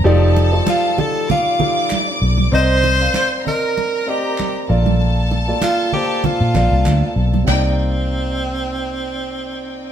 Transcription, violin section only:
X:1
M:4/4
L:1/8
Q:"Swing 16ths" 1/4=97
K:Cdor
V:1 name="Violin section"
[Aa]4 [dd']4 | [cc']3 [Bb]4 [Aa]- | [Aa]8 | [Edg]8 |]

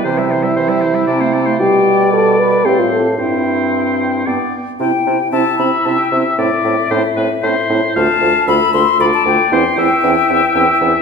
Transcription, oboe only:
X:1
M:3/4
L:1/16
Q:1/4=114
K:C
V:1 name="Oboe"
c e c e c e c e d c d c | d8 c4 | c8 d2 z2 | z4 e8 |
d4 c2 B2 c4 | f4 e4 d4 | c2 e6 e4 |]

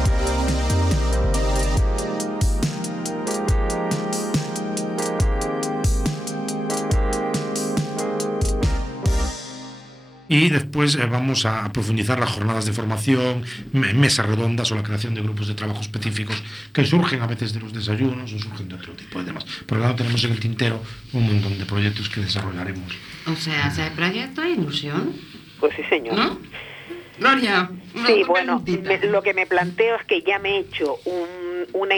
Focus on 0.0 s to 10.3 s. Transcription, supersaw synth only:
X:1
M:4/4
L:1/16
Q:1/4=140
K:Cm
V:1 name="Supersaw synth"
[CGde]3 [CGdeb]3 [CGdeb]4 z2 [CGdeb]2 [CGdeb]2 | z16 | z16 | z16 |
z16 | [CGdeb] z3 [CGdeb]2 z8 z2 |]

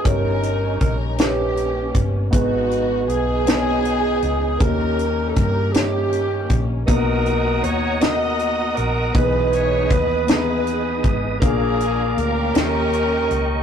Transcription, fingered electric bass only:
X:1
M:6/8
L:1/8
Q:3/8=53
K:D#phr
V:1 name="Fingered electric bass" clef=bass
=G,,,2 A,,,3 G,,, | G,,,2 B,,,3 C,, | D,,2 =G,,3 A,,, | B,,,2 D,,3 A,,, |
B,,,2 D,,3 G,,, | A,,,2 =D,, ^D,,2 C,, |]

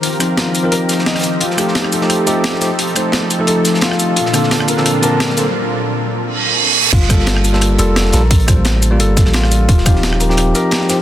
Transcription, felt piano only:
X:1
M:4/4
L:1/16
Q:"Swing 16ths" 1/4=174
K:Gm
V:1 name="Felt piano"
z4 F2 z2 B2 z2 e z e2 | F2 F2 z2 A2 z2 A z3 c2 | z8 A2 z2 F2 z2 | F2 F2 z2 B2 z2 B z3 c2 |
z16 | F2 F2 z2 A2 z2 A z3 B2 | z8 A2 z2 F2 z2 | F2 F2 z2 B2 z2 B z3 c2 |]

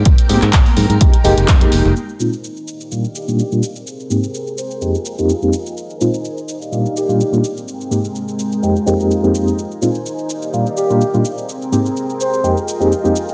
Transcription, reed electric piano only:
X:1
M:4/4
L:1/16
Q:"Swing 16ths" 1/4=126
K:Bbmix
V:1 name="Reed electric piano"
z2 [B,CEG] z4 z [A,B,EG] z [A,B,EG]3 [A,B,EG]3 | z2 [B,,A,CEF] z4 z [B,,G,B,DF] z2 [B,,G,B,DF] z [B,,G,B,DF] z2 | z2 [A,,B,CEG] z4 z [F,,A,B,CEG] z2 [F,,A,B,CEG] z [F,,A,B,CEG] z2 | z2 [B,,A,CEF] z4 z [B,,G,B,DF] z2 [B,,G,B,DF] z [B,,G,B,DF] z2 |
z2 [A,,B,CEG] z4 z [F,,A,B,CEG] z [F,,A,B,CEG]3 [F,,A,B,CEG]3 | z2 [B,,A,CEF] z4 z [B,,G,B,DF] z2 [B,,G,B,DF] z [B,,G,B,DF] z2 | z2 [A,,B,CEG] z4 z [F,,A,B,CEG] z2 [F,,A,B,CEG] z [F,,A,B,CEG] z2 |]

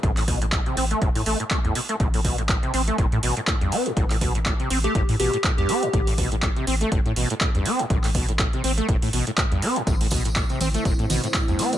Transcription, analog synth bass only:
X:1
M:4/4
L:1/16
Q:"Swing 16ths" 1/4=122
K:Am
V:1 name="Analog synth bass" clef=bass
A,,,4 z2 A,,, z G,,, A,, A,,, z2 E,, z2 | A,,,4 z2 A,,, z G,,, A,, A,,, z2 E,, z2 | A,,,4 z2 A,,, z G,,, A,, A,,, z2 E,, z2 | A,,,4 z2 A,,, z G,,, A,, A,,, z2 E,, z2 |
A,,,4 z2 A,,, z G,,, A,, A,,, z2 E,, z2 | A,,,4 z2 A,,, z G,,, A,, A,,, z2 E,, z2 |]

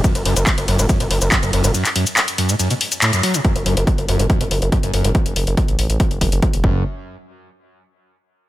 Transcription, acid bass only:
X:1
M:4/4
L:1/16
Q:1/4=141
K:F#m
V:1 name="Acid bass" clef=bass
F,, z F,, z3 F,, A,, F,, B,, z2 F,, F,, F,, A,, | F,, z F,, z3 F,, A,, F,, B,, z2 A,, F,, F, B,, | F,, z F,, z3 F,, A,, F,, B,, z2 F,, F,, F,, A,, | z12 z2 F,,2 |
z16 |]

